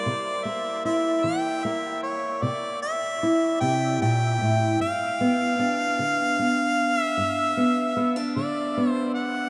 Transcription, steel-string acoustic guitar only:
\new Staff \with { instrumentName = "Steel-string acoustic guitar" } { \time 12/8 \key g \mixolydian \tempo 4. = 51 << { r8 bes8 e'4 bes4. r8 e'2 | r8 b8 d'4 b4. b8 b16 d'8. b4 | } \\ { c4 r8 e4 r8 c4 r8 c8 bes,8 a,8 | g,4 r8 d4 r8 g,4 r8 d4 r8 | } >> }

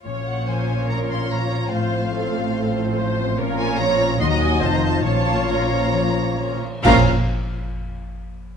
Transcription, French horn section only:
\new Staff \with { instrumentName = "French horn section" } { \time 4/4 \key bes \minor \tempo 4 = 141 << { des'1 | c'1 | des'4 des'4 ees'4 r4 | des'4 des'2~ des'8 r8 |
des'8 r2. r8 | } \\ { f1~ | f1 | f4 f4 ges4 f4 | f4 f2~ f8 r8 |
f8 r2. r8 | } >> }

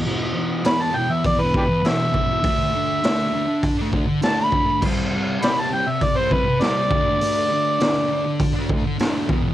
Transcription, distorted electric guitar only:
\new Staff \with { instrumentName = "Distorted electric guitar" } { \clef bass \time 4/4 \key d \mixolydian \tempo 4 = 101 <e, b, e>8 <e, b, e>8 <e, b, e>8 <e, b, e>8. <b, e>16 <e, b, e>8 <e, b, e>8 <e, b, e>16 <b, e>16 | <d a d'>8 <d a d'>8 <d a d'>8 <d a d'>8. <a d'>16 <d a d'>8 <d a d'>8 <d a d'>16 <a d'>16 | <c g c'>8 <c g c'>8 <c g c'>8 <c g c'>8. <g c'>16 <c g c'>8 <c g c'>8 <d a d'>16 <a d'>16 | <d a d'>8 <d a d'>8 <d a d'>8 <d a d'>8. <a d'>16 <d a d'>8 <d a d'>8 <e, b, e>16 <b, e>16 | }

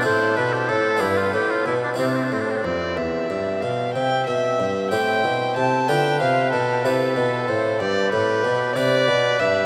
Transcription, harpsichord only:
<<
  \new Staff \with { instrumentName = "Harpsichord" } { \time 6/8 \key c \major \tempo 4. = 62 <c' e'>4. <b d' g'>4. | <c' e' g'>2. | r4. <c' e' g'>4. | <b d' f'>4. <e' g'>4. |
r4. <d' g'>4. | }
  \new Staff \with { instrumentName = "Harpsichord" } { \clef bass \time 6/8 \key c \major a,8 b,8 a,8 g,8 a,8 b,8 | c8 a,8 f,8 e,8 g,8 b,8 | c8 b,8 g,8 a,8 b,8 c8 | d8 c8 b,8 c8 b,8 a,8 |
g,8 a,8 b,8 c8 b,8 g,8 | }
>>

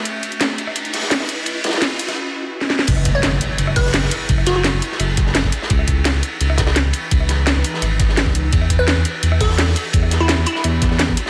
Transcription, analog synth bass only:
\new Staff \with { instrumentName = "Analog synth bass" } { \clef bass \time 4/4 \key fis \minor \tempo 4 = 170 r1 | r1 | fis,,8. fis,,8 fis,,16 r8 fis,,8. fis,,8 fis,,16 r8 | fis,,8. fis,,8 fis,,16 r8 fis,,8. fis,,8 fis,,16 r8 |
cis,8. cis,8 cis,16 r8 cis,8. cis,8 cis,16 r8 | cis,8. cis,8 cis,16 r8 gis,,8. gis,,8 cis,8. | e,8. e,8 e,16 r8 e,8. e,8 e,16 r8 | e,8. e,8 e,16 r8 e,8. e,8 e,16 r8 | }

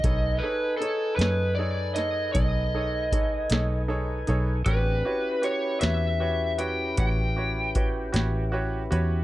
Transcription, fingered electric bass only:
\new Staff \with { instrumentName = "Fingered electric bass" } { \clef bass \time 12/8 \key b \dorian \tempo 4. = 52 b,,8 r4 fis,4. b,,4. b,,4 b,,8 | a,,8 r4 e,4. a,,4. a,,4 e,8 | }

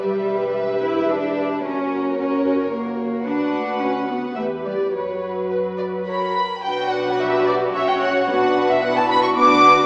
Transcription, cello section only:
\new Staff \with { instrumentName = "Cello section" } { \time 3/4 \key b \minor \tempo 4 = 110 g4. e'8 d'4 | cis'4 cis'4 ais4 | d'4 cis'8 b8 a8 g8 | fis2 r4 |
r4 g'4 fis'4~ | fis'4 e'4 d'4 | }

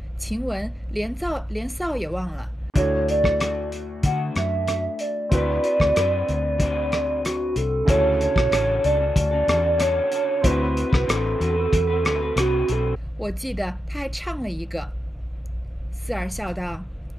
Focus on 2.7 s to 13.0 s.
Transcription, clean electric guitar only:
\new Staff \with { instrumentName = "Clean electric guitar" } { \time 4/4 \key d \major \tempo 4 = 94 <d a fis'>4 <d a fis'>4 <d a fis'>2 | <d c' fis' b'>8 <c' fis' b'>8 <d c' fis' b'>4 <d c' fis' b'>2 | <d cis' fis' a'>8. <cis' fis' a'>16 <d cis' fis' a'>8 <d cis' fis' a'>16 <cis' fis' a'>8 <cis' fis' a'>16 <d cis' fis' a'>16 <cis' fis' a'>16 <d cis' fis' a'>8 <d cis' fis' a'>8 | <d c' fis' b'>16 <c' fis' b'>8 <c' fis' b'>16 <d c' fis' b'>8 <d c' fis' b'>16 <c' fis' b'>8 <c' fis' b'>16 <d c' fis' b'>16 <c' fis' b'>16 <d c' fis' b'>8 <d c' fis' b'>8 | }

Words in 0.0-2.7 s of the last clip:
晴雯连灶连臊也忘了，